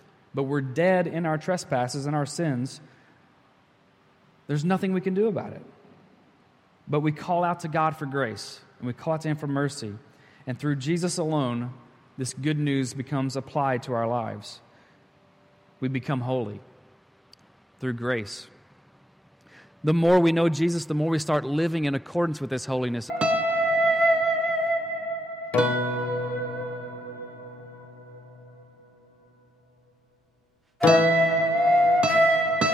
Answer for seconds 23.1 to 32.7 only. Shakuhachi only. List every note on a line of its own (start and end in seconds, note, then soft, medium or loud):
23.16 23.23 F5 medium
23.23 23.28 F5 medium
23.27 25.32 E5 medium
25.57 26.72 B4 medium
30.80 30.88 F5 medium
30.87 31.47 E5 loud
31.46 32.04 F5 medium
32.06 32.59 E5 loud
32.63 32.73 E5 loud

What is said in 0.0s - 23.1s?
but we're dead in our trespasses and our sins, there's nothing we can do about it. But we call out to God for grace, and we call out to Him for mercy. And through Jesus alone, this good news becomes applied to our lives. We become holy through grace. The more we know Jesus, the more we start living in accordance with this holiness